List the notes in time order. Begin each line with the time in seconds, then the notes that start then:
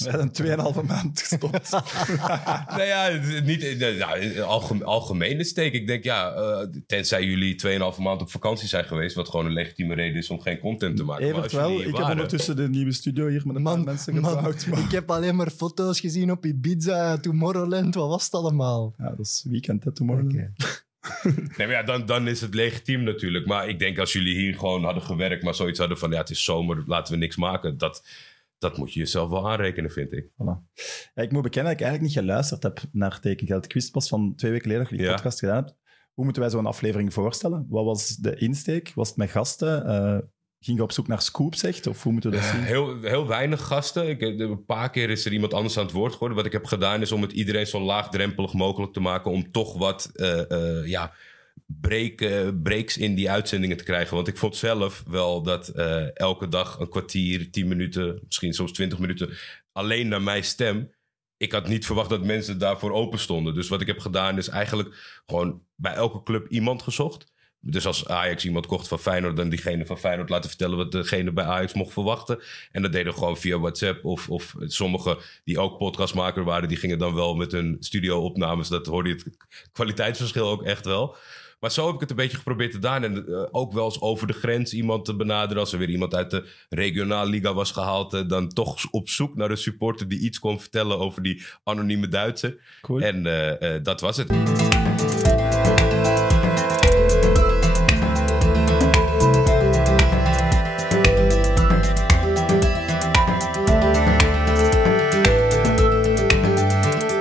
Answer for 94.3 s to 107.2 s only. Already playing: A2 E3 B3 G4
94.33 E3
94.46 D3, cabasa
94.55 E3, closed hi-hat, cabasa
94.60 cabasa
94.64 cabasa
94.72 B3 G5, finger snap, kick, closed hi-hat, cabasa
94.85 B3, low conga
94.99 D3, closed hi-hat, cabasa
95.08 closed hi-hat, cabasa
95.12 G3, cabasa
95.17 closed hi-hat, cabasa
95.25 A1 A3 C4 E5, kick, closed hi-hat, cabasa
95.29 closed hi-hat
95.38 C4 E4
95.43 B4
95.50 C4 C5, cabasa
95.65 A3, closed hi-hat, low conga, cabasa
95.78 E3, finger snap, kick, closed hi-hat, cabasa
95.91 A3
96.04 E4 G5, cabasa
96.17 E4, closed hi-hat, cabasa
96.30 E3, kick, closed hi-hat, cabasa
96.43 C4, low conga
96.57 C4, cabasa
96.70 C4, closed hi-hat, cabasa
96.74 closed hi-hat
96.79 closed hi-hat
96.83 E1 C4 B4, finger snap, kick, closed hi-hat, cabasa
96.88 closed hi-hat
96.92 closed hi-hat
96.97 A3
97.09 E3, closed hi-hat, cabasa
97.23 A3, closed hi-hat, low conga, cabasa
97.35 E4 E6, kick, closed hi-hat, cabasa
97.49 E4
97.62 E3, cabasa
97.75 C4, closed hi-hat, cabasa
97.88 D2 C4, finger snap, kick, closed hi-hat
97.96 cabasa
98.02 C4, low conga
98.15 C4 G5, cabasa
98.28 A3, closed hi-hat
98.41 E3, kick, closed hi-hat, cabasa
98.55 A3
98.68 E3, closed hi-hat
98.81 E3, closed hi-hat, low conga, cabasa
98.94 A3 B5, finger snap, kick, cabasa
99.08 A4
99.20 C2 A3 B5, closed hi-hat, cabasa
99.34 A4, closed hi-hat, cabasa
99.46 C2 C4 E5, kick, closed hi-hat, cabasa
99.60 G3 E5
99.73 E3, cabasa
99.79 G4
99.86 G3, closed hi-hat, cabasa
99.99 E4, finger snap, kick, closed hi-hat, cabasa
100.12 E4 D5, low conga
100.25 E3 G5
100.33 cabasa
100.39 C4, closed hi-hat
100.52 C4, kick, closed hi-hat, cabasa
100.65 C4
100.78 C4, cabasa
100.91 G3, closed hi-hat, low conga, cabasa
101.04 G1 E3 B4, finger snap, kick, closed hi-hat, cabasa
101.17 G3
101.30 E4, closed hi-hat, cabasa
101.44 E4, closed hi-hat, cabasa
101.57 E3 E6, kick, closed hi-hat, cabasa
101.70 C4, low conga
101.83 C4, cabasa
101.96 C4, closed hi-hat, cabasa
102.10 E2 C4, finger snap, kick, closed hi-hat, cabasa
102.23 G3
102.36 E3 G5, cabasa
102.49 G3, closed hi-hat, low conga, cabasa
102.62 E4, kick, closed hi-hat, cabasa
102.75 E4
102.88 E3, cabasa
103.01 C4, closed hi-hat, cabasa
103.15 C4 B5, finger snap, kick, closed hi-hat, cabasa
103.28 C4, low conga
103.41 C4, closed hi-hat, cabasa
103.54 G3, closed hi-hat
103.67 D2 D3 D4 E5, kick, closed hi-hat, cabasa
103.81 G3
103.94 D4 A4, cabasa
104.07 D4, low conga
104.20 D3 G5, finger snap, kick, closed hi-hat, cabasa
104.34 A3
104.46 A3 G5, cabasa
104.56 closed hi-hat, cabasa
104.60 A3, cabasa
104.64 cabasa
104.72 A3, kick, closed hi-hat, cabasa
104.85 G3, low conga
104.99 D3
105.12 G3, closed hi-hat, cabasa
105.25 A1 D4 B4, finger snap, kick, closed hi-hat, cabasa
105.38 D4
105.51 D3, closed hi-hat, cabasa
105.65 A3, closed hi-hat, low conga, cabasa
105.78 A3 E6, kick, closed hi-hat, cabasa
105.92 A3
106.04 A3, closed hi-hat
106.17 G3, closed hi-hat, cabasa
106.30 G2 D3, finger snap, kick, closed hi-hat, cabasa
106.44 G3, low conga
106.57 D4 G5, closed hi-hat, cabasa
106.70 D4, closed hi-hat, cabasa
106.83 D3, closed hi-hat, cabasa
106.92 closed hi-hat
106.97 A3, closed hi-hat
107.09 G3, closed hi-hat, cabasa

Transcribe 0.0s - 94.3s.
We hebben 2,5 maand gestopt. nou ja, niet eh, nou, in algem- algemene steek. Ik denk, ja, eh, tenzij jullie 2,5 maand op vakantie zijn geweest, wat gewoon een legitieme reden is om geen content te maken. Evert wel. Ik heb waren- ondertussen de nieuwe studio hier met een paar Man, mensen man, gebouwd. maar- ik heb alleen maar foto's gezien op Ibiza, Tomorrowland. Wat was het allemaal? Ja, dat is weekend, hè, tomorrow. Oké. Nee, maar ja, dan, dan is het legitiem natuurlijk. Maar ik denk als jullie hier gewoon hadden gewerkt, maar zoiets hadden van ja, het is zomer, laten we niks maken. Dat, dat moet je jezelf wel aanrekenen, vind ik. Voilà. Ja, ik moet bekennen dat ik eigenlijk niet geluisterd heb naar Tekengeld. Ik wist pas van twee weken geleden dat je die Ja. podcast gedaan hebt. Hoe moeten wij zo'n aflevering voorstellen? Wat was de insteek? Was het met gasten? Eh, ging je op zoek naar scoops echt? Of hoe moeten we dat zien? Heel, heel weinig gasten. Ik, heb- een paar keer is er iemand anders aan het woord geworden. Wat ik heb gedaan is om het iedereen zo laagdrempelig mogelijk te maken. Om toch wat eh, eh, ja, break, eh, breaks in die uitzendingen te krijgen. Want ik vond zelf wel dat eh, elke dag een kwartier, tien minuten, misschien soms twintig minuten alleen naar mijn stem. Ik had niet verwacht dat mensen daarvoor open stonden. Dus wat ik heb gedaan is eigenlijk gewoon bij elke club iemand gezocht. Dus als Ajax iemand kocht van Feyenoord, dan diegene van Feyenoord laten vertellen wat degene bij Ajax mocht verwachten. En dat deden we gewoon via WhatsApp. Of, of sommigen die ook podcastmaker waren, die gingen dan wel met hun studio-opnames. Dat hoorde je het kwaliteitsverschil ook echt wel. Maar zo heb ik het een beetje geprobeerd te doen. En eh, ook wel eens over de grens iemand te benaderen. Als er weer iemand uit de regionale liga was gehaald. eh, dan toch op zoek naar een supporter die iets kon vertellen over die anonieme Duitser. Cool. En eh, dat was het.